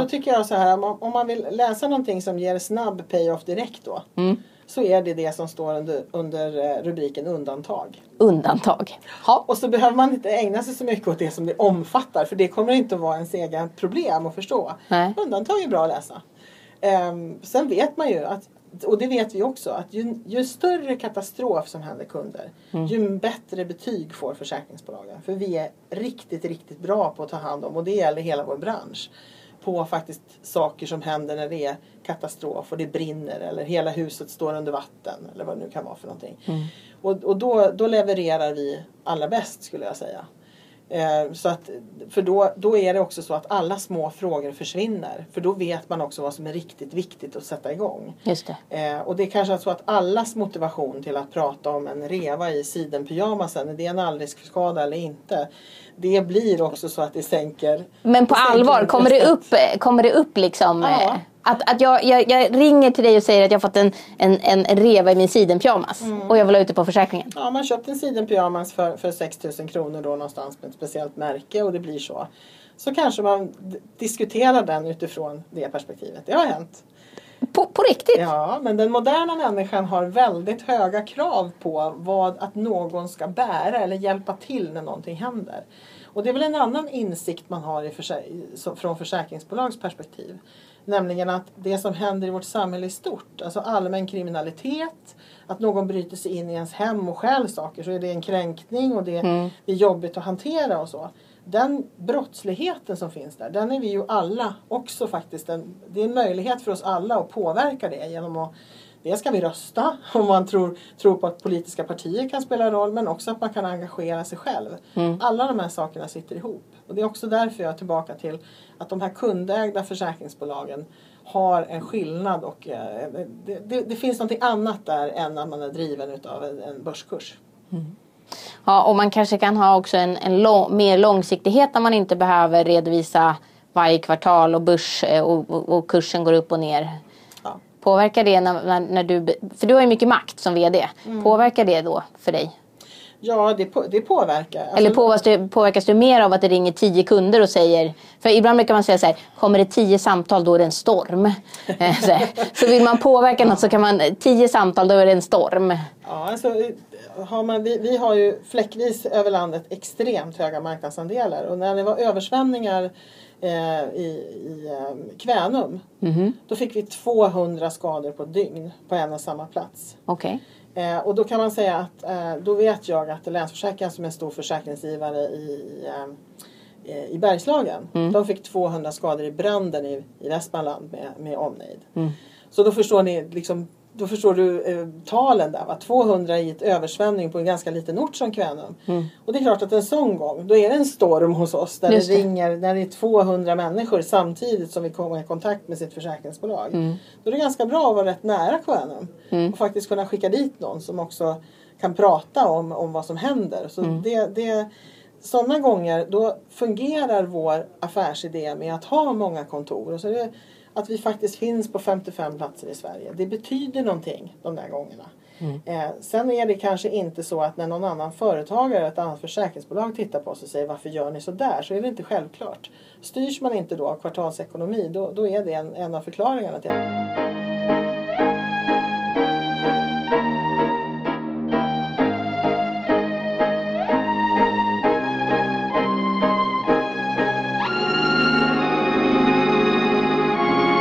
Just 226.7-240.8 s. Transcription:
Already playing: double bass section G#1, cello section G#2, violin section F5
227.16 double bass section G#1, cello section G#2, viola section D#3 C4, violin section D#4 G#4 D#5
227.68 viola section D#3 C4, violin section D#4 G#4
228.17 double bass section G#1, cello section G#2, viola section D#3 C4, violin section D#4 G#4 G#5
228.68 viola section D#3 C4, violin section D#4 G#4
229.15 cello section D#2, double bass section D#2, viola section D#3 C#4, violin section E4 A#4 G5
229.63 viola section D#3 C#4, violin section E4 A#4
230.10 cello section D#2, double bass section D#2, viola section D#3 C#4, violin section E4 A#4 A#5
230.58 viola section D#3 C#4, violin section E4 A#4
231.04 cello section D#2, double bass section D#2, viola section D#3 C#4, violin section E4 A#4
231.52 viola section D#3 C#4, violin section E4 A#4 G5
231.98 double bass section G#1, cello section G#2, viola section D#3 C4, violin section D#4 G#4 F5
232.43 viola section D#3 C4, violin section D#4 G#4
232.88 double bass section G#1, cello section G#2, viola section D#3 C4, violin section D#4 G#4 D#5
233.39 viola section D#3 C4, violin section D#4 G#4
233.89 double bass section G#1, cello section G#2, viola section D#3 C4, violin section D#4 G#4 A#5
234.36 viola section D#3 C4, violin section D#4 G#4
234.84 cello section C2, double bass section C2, viola section D#3 C4, violin section D#4 G#4 G#5
235.29 viola section D#3 C4, violin section D#4 G#4
235.75 double bass section C2, cello section C2, viola section D#3 C4, violin section D#4 G#4 C6
236.21 viola section D#3 C4, violin section D#4 G#4
236.66 cello section C2, double bass section C2, viola section D#3 C4, violin section D#4 G#4 G#5
237.16 viola section D#3 C4, violin section D#4 G#4
237.66 cello section D#2, double bass section D#2, viola section G#3 C4, violin section F#4 G#4 F6
238.57 violin section D#6
240.37 double bass section F1, cello section F2, viola section C#4, violin section F4 C#6

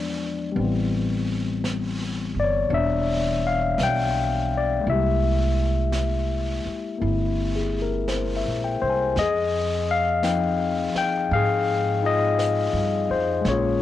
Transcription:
Already playing: upright bass E2, tine electric piano F3 G#3 B3 D4 D5
0.52 tine electric piano G3 B3
0.56 upright bass A1, tine electric piano C4, brush sweep
0.63 tine electric piano E3
1.64 brush sweep, snare, hi-hat pedal
2.34 upright bass G1
2.40 tine electric piano D5
2.44 tine electric piano C#5
2.69 upright bass E1, tine electric piano B3 D4, brush sweep
2.74 tine electric piano E5
3.47 tine electric piano F5
3.78 upright bass B1, brush sweep, snare, hi-hat pedal
3.83 tine electric piano G5
4.57 tine electric piano D5
4.80 tine electric piano G#3 A#3
4.85 upright bass C2, tine electric piano E4, brush sweep
4.90 tine electric piano G4 E5
5.92 brush sweep, snare, hi-hat pedal
6.66 muted upright bass stroke
6.99 upright bass G1, tine electric piano A#3 C4 E4, brush sweep
7.55 tine electric piano G#4
7.82 tine electric piano A#4
8.08 tine electric piano C5, brush sweep, snare, hi-hat pedal
8.36 tine electric piano E5
8.46 upright bass A#1
8.64 tine electric piano G5
8.82 upright bass C2, tine electric piano C5
8.90 tine electric piano G#5
9.16 upright bass F2, tine electric piano D#5, brush sweep, snare
9.21 tine electric piano G#4
9.91 tine electric piano F5
10.23 tine electric piano F3 C4 D#4 G5, brush sweep, snare, hi-hat pedal
10.95 tine electric piano G5, muted upright bass stroke, snare
11.31 upright bass G#2, tine electric piano G#4 F5, brush sweep
12.03 tine electric piano D#4 F4 G#4 D#5
12.39 brush sweep, snare, hi-hat pedal
12.73 upright bass G2
13.10 upright bass F2, tine electric piano C5
13.41 upright bass A#1, tine electric piano G#3 A#3
13.45 tine electric piano C#4 C#5, brush sweep, snare
13.50 tine electric piano F4 G#4

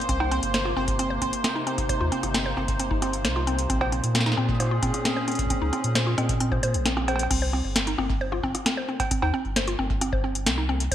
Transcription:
Already playing: analog synth pad A#3 C5, synth texture C5
0.01 closed hi-hat
0.09 sub bass C2, analog synth pad C3, synth arpeggio sound C4, kick, closed hi-hat
0.20 synth arpeggio sound D#4, cross-stick, cowbell
0.31 synth arpeggio sound C4, closed hi-hat
0.43 sub bass G1, closed hi-hat
0.54 synth arpeggio sound C5, snare, closed hi-hat
0.65 synth arpeggio sound F4, cross-stick
0.77 sub bass G1, synth arpeggio sound C4
0.88 kick, closed hi-hat
0.93 analog synth pad D#4
0.99 synth arpeggio sound C4, cross-stick, closed hi-hat
1.10 synth arpeggio sound C5
1.22 sub bass G1, synth arpeggio sound C4, kick, closed hi-hat
1.33 closed hi-hat
1.44 synth arpeggio sound C4, cross-stick, snare, closed hi-hat
1.56 synth arpeggio sound D#4
1.67 synth arpeggio sound C4, closed hi-hat
1.78 kick, cross-stick, closed hi-hat
1.89 synth arpeggio sound C5, kick, closed hi-hat
2.01 sub bass D#2, synth arpeggio sound F4
2.12 synth arpeggio sound C4, closed hi-hat
2.23 sub bass G1, cross-stick, closed hi-hat
2.34 synth arpeggio sound C4, snare, closed hi-hat
2.46 synth arpeggio sound C5
2.57 sub bass G1, synth arpeggio sound C4, cross-stick
2.68 kick, closed hi-hat
2.79 synth arpeggio sound C4, closed hi-hat
2.91 synth arpeggio sound D#4, kick
3.02 synth arpeggio sound C4, cross-stick, closed hi-hat
3.13 closed hi-hat
3.25 sub bass C2, synth arpeggio sound C5, snare, closed hi-hat
3.36 synth arpeggio sound F4, cross-stick
3.47 synth arpeggio sound C4, closed hi-hat
3.59 closed hi-hat
3.70 sub bass A#1, analog synth pad A#2, synth arpeggio sound C4, kick, closed hi-hat
3.81 synth arpeggio sound C5, cross-stick, cowbell
3.92 synth arpeggio sound C4, closed hi-hat
4.03 sub bass A#2, analog synth pad G#4, closed hi-hat
4.15 synth arpeggio sound C4, cross-stick, snare, closed hi-hat
4.21 snare
4.26 synth arpeggio sound D#4, snare
4.32 analog synth pad C#4, snare
4.38 sub bass A#2, synth arpeggio sound C4
4.49 kick
4.60 synth arpeggio sound C5, cross-stick, closed hi-hat
4.62 cross-stick
4.65 cross-stick
4.67 cross-stick
4.69 synth arpeggio sound F4, cross-stick
4.83 sub bass A#2, synth arpeggio sound C4, kick, closed hi-hat
4.94 cross-stick, closed hi-hat
5.05 synth arpeggio sound C4, snare, closed hi-hat
5.16 synth arpeggio sound C5
5.28 synth arpeggio sound C4, closed hi-hat
5.32 closed hi-hat
5.35 kick, closed hi-hat
5.39 closed hi-hat
5.46 kick
5.50 synth arpeggio sound C4, kick, closed hi-hat
5.54 kick
5.62 sub bass C#2, synth arpeggio sound D#4
5.73 synth arpeggio sound C4, cross-stick, closed hi-hat
5.84 sub bass A#2, closed hi-hat
5.95 synth arpeggio sound C5, snare, closed hi-hat
6.07 synth arpeggio sound F4
6.18 sub bass A#2, synth arpeggio sound C4, cross-stick, closed hi-hat
6.29 kick, closed hi-hat
6.40 synth arpeggio sound C4, closed hi-hat
6.52 synth arpeggio sound C5, kick, cross-stick
6.63 sub bass A#2, synth arpeggio sound C5, closed hi-hat
6.74 sub bass A#1, closed hi-hat
6.86 synth arpeggio sound C4, snare, closed hi-hat
6.97 synth arpeggio sound C4, cross-stick
7.08 synth arpeggio sound C5, closed hi-hat, cowbell
7.16 closed hi-hat, cowbell
7.23 cowbell
7.31 sub bass C2, synth arpeggio sound C4, kick, closed hi-hat, crash
7.42 synth arpeggio sound C5
7.53 synth arpeggio sound C4, cross-stick
7.65 sub bass G1
7.76 synth arpeggio sound C4, snare, closed hi-hat
7.87 synth arpeggio sound D#4, closed hi-hat
7.98 sub bass G1, synth arpeggio sound C4, cross-stick
8.10 kick
8.21 synth arpeggio sound C5
8.32 synth arpeggio sound F4, cross-stick
8.43 sub bass G1, synth arpeggio sound C4, kick
8.55 cross-stick, closed hi-hat
8.66 synth arpeggio sound C4, snare, closed hi-hat
8.77 synth arpeggio sound C5
8.89 synth arpeggio sound C4
9.00 kick, closed hi-hat, cowbell
9.11 synth arpeggio sound C4, kick, closed hi-hat
9.22 sub bass D#2, synth arpeggio sound D#4, cowbell
9.34 synth arpeggio sound C4
9.45 sub bass G1
9.56 synth arpeggio sound C5, snare, closed hi-hat
9.67 synth arpeggio sound F4, closed hi-hat
9.79 sub bass G1, synth arpeggio sound C4
9.90 kick
10.01 synth arpeggio sound C4, cross-stick, closed hi-hat
10.13 synth arpeggio sound C5, kick
10.24 synth arpeggio sound C4
10.35 closed hi-hat
10.46 sub bass C2, synth arpeggio sound C4, snare, closed hi-hat
10.58 synth arpeggio sound D#4
10.69 synth arpeggio sound C4
10.80 closed hi-hat

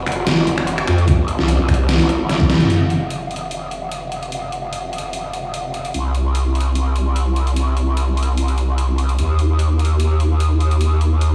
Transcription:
0.06 wobble bass F1, finger snap, closed hi-hat
0.12 closed hi-hat
0.27 snare, closed hi-hat
0.47 wobble bass F1, closed hi-hat
0.58 wobble bass F1, finger snap
0.67 closed hi-hat
0.78 finger snap
0.87 wobble bass F2, finger snap, closed hi-hat
0.98 closed hi-hat
1.08 kick, closed hi-hat
1.19 wobble bass G1
1.28 closed hi-hat
1.39 wobble bass C2, snare
1.48 closed hi-hat
1.59 wobble bass C2
1.69 finger snap, kick, closed hi-hat
1.74 closed hi-hat
1.89 snare, closed hi-hat
2.00 wobble bass G#1, closed hi-hat
2.09 closed hi-hat
2.29 snare, closed hi-hat
2.40 wobble bass G1, kick, high tom
2.50 snare, closed hi-hat
2.60 closed hi-hat, mid tom
2.70 wobble bass F1, closed hi-hat
2.90 closed hi-hat
3.10 closed hi-hat
3.31 closed hi-hat
3.36 closed hi-hat
3.51 closed hi-hat
3.71 closed hi-hat
3.92 closed hi-hat
4.12 closed hi-hat
4.23 closed hi-hat
4.32 closed hi-hat
4.52 closed hi-hat
4.73 closed hi-hat
4.93 closed hi-hat
4.98 closed hi-hat
5.13 closed hi-hat
5.33 closed hi-hat
5.54 closed hi-hat
5.74 closed hi-hat
5.85 closed hi-hat
5.94 wobble bass C2, closed hi-hat
6.15 closed hi-hat
6.35 closed hi-hat
6.55 closed hi-hat
6.61 closed hi-hat
6.75 closed hi-hat
6.96 closed hi-hat
7.16 closed hi-hat
7.36 closed hi-hat
7.47 closed hi-hat
7.56 closed hi-hat
7.77 closed hi-hat
7.97 closed hi-hat
8.17 closed hi-hat
8.23 closed hi-hat
8.37 closed hi-hat
8.48 closed hi-hat
8.58 closed hi-hat
8.78 closed hi-hat
8.98 closed hi-hat
9.09 closed hi-hat
9.19 wobble bass D#2, closed hi-hat
9.39 closed hi-hat
9.59 closed hi-hat
9.79 closed hi-hat
9.85 closed hi-hat
10.00 closed hi-hat
10.20 closed hi-hat
10.40 closed hi-hat
10.60 closed hi-hat
10.71 closed hi-hat
10.81 closed hi-hat
11.01 closed hi-hat
11.21 closed hi-hat

